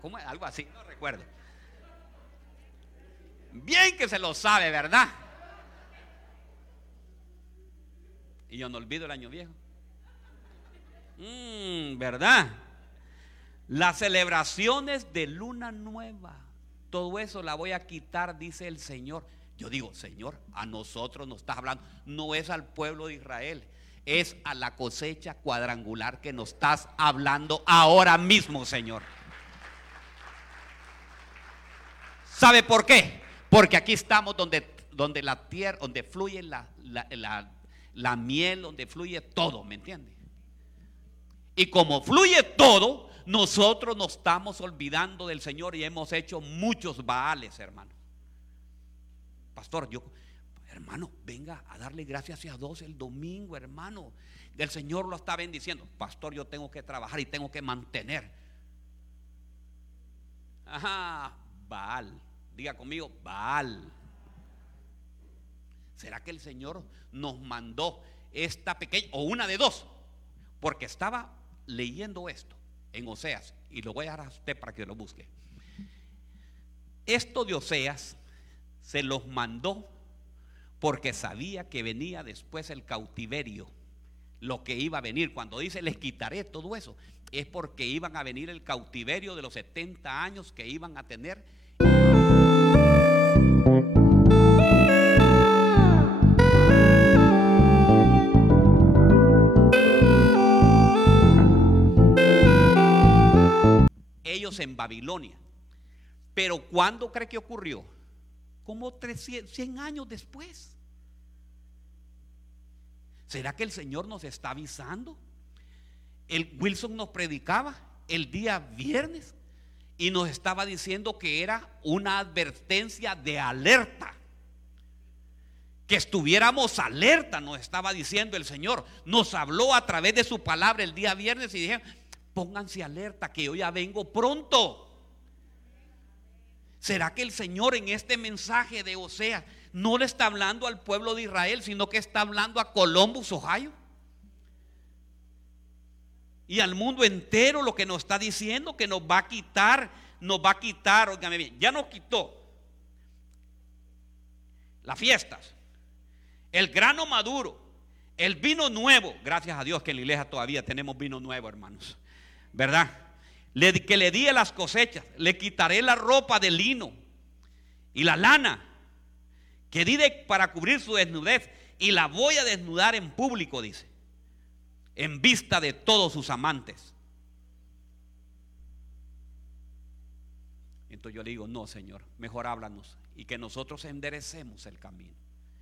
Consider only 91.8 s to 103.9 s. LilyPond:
<<
  \new Staff \with { instrumentName = "Alto saxophone" } { \time 4/4 \key a \minor \tempo 4 = 99 c''8 a'4 d''4 r4. | a'8 e''8 cis''8 a'4. r8 b'8 | cis''8. a'16 g'2 r4 | r4 c''8 b'8 g'4 a'8. r16 |
r4 c''8 b'8 g'4 a'8. r16 | }
  \new Staff \with { instrumentName = "Tine electric piano" } { \time 4/4 \key a \minor <e c' d' c''>8 r16 <e c' d' b'>4. r4 r16 <g cis' e' a'>8~ | <g cis' e' a'>8 r16 <g cis' e' a'>4. r4. <g cis' e' g'>16 | <g cis' e' a'>8 r16 <g cis' e' a'>4. r8. <g d' e' b'>8 r16 <g d' e' b'>16 | <a c' g' b'>8 r16 <a c' g' a'>8 <a c' g' b'>4. r8. <f c' e' gis' a'>8~ |
<f c' e' gis' a'>8 r16 <f c' e' a'>8 <f c' e' a'>4. r4 r16 | }
  \new Staff \with { instrumentName = "Fretless electric bass" } { \clef bass \time 4/4 \key a \minor c,8. c,16 r8 d,8 r8 c,8 c16 r16 a,,16 g,,16 | a,,8. b,,16 r8 b,,8 r8 a,,8 r16 g,,16 f,,16 g,,16 | a,,8. a,,16 r8 cis,8 a,16 b,,16 r16 a,,16 e,,16 g,,16 f,,16 g,,16 | a,,8. b,,16 r8 b,,8 r8 a,,8 r16 g,,16 f,,16 g,,16 |
f,,8. a,,16 r8 g,,8 r8 a,,8 f,16 r16 a,16 c,16 | }
>>